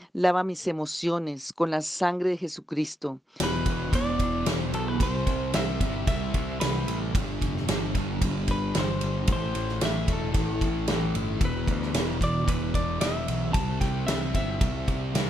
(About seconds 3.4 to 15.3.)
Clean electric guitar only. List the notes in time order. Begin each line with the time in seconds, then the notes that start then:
3.43 B4
3.95 D5
4.55 C5
4.75 A4
4.88 B4
5.03 C5
5.55 E5
6.08 E5
6.60 B4
8.51 B4
8.79 C5
9.33 C5
9.85 E5
10.13 A4
11.45 B4
12.24 D5
12.49 B4
12.75 D5
13.01 E5
13.53 A5
13.81 G5
14.07 E5
14.36 E5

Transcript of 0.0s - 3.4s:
Lava mis emociones con la sangre de Jesucristo.